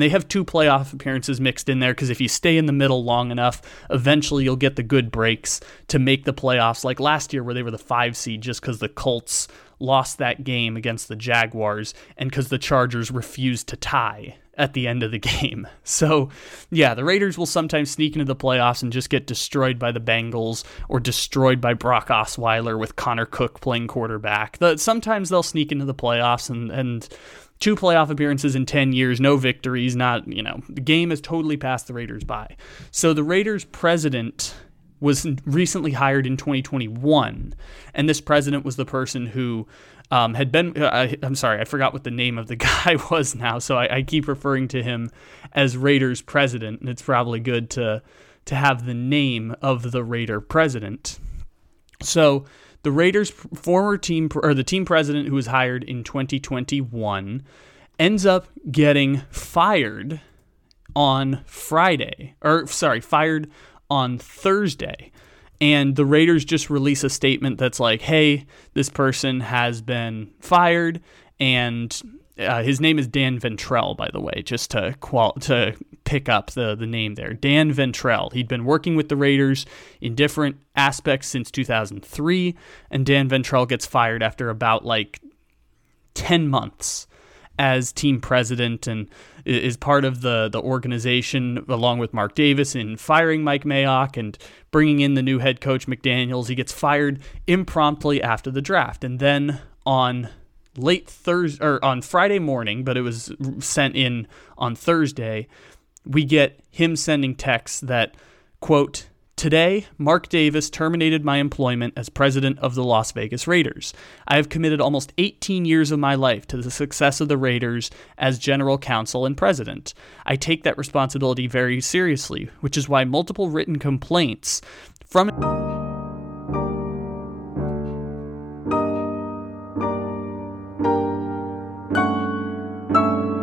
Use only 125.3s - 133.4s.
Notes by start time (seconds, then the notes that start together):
Already playing: C2 G3 C4 G4 D#5 C6 D#6
125.37 D2 G3 A#3
125.42 G4 D#5 A#5 D#6
126.48 D2 G3
126.52 A#3 G4 D5 A#5 D6
127.56 D2 A3 D4
127.61 F#4
128.65 G2 A#3 D4
128.70 G4 D#5 A#5 D#6
129.76 G2 A#3
129.80 D4 G4 D5 A#5 D6
130.79 G2 A#3 D4
130.84 G4 A#4 G5 A#5
131.90 G2 A3 C#4
131.95 E4 F#5 C#6 F#6
132.89 G2 A3
132.94 C#4 E4 E5 C#6 E6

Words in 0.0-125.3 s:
they have two playoff appearances mixed in there because if you stay in the middle long enough, eventually you'll get the good breaks to make the playoffs, like last year where they were the five seed just because the Colts lost that game against the Jaguars and because the Chargers refused to tie at the end of the game. So, yeah, the Raiders will sometimes sneak into the playoffs and just get destroyed by the Bengals or destroyed by Brock Osweiler with Connor Cook playing quarterback. The, sometimes they'll sneak into the playoffs and, and two playoff appearances in 10 years, no victories, not, you know, the game has totally passed the Raiders by. So the Raiders president was recently hired in 2021, and this president was the person who um, had been. Uh, I, am sorry, I forgot what the name of the guy was now, so I, I keep referring to him as Raiders president, and it's probably good to to have the name of the Raider president. So the Raiders' former team or the team president who was hired in 2021 ends up getting fired on Friday, or sorry, fired on Thursday. And the Raiders just release a statement that's like, hey, this person has been fired and uh, his name is Dan Ventrelle, by the way, just to qual- to pick up the the name there. Dan Ventrelle. He'd been working with the Raiders in different aspects since 2003, and Dan Ventrelle gets fired after about like 10 months as team president and is part of the the organization along with Mark Davis in firing Mike Mayock and bringing in the new head coach McDaniels. He gets fired impromptu after the draft, and then on late Thursday or on Friday morning, but it was sent in on Thursday. We get him sending texts that quote Today, Mark Davis terminated my employment as president of the Las Vegas Raiders. I have committed almost 18 years of my life to the success of the Raiders as general counsel and president. I take that responsibility very seriously, which is why multiple written complaints from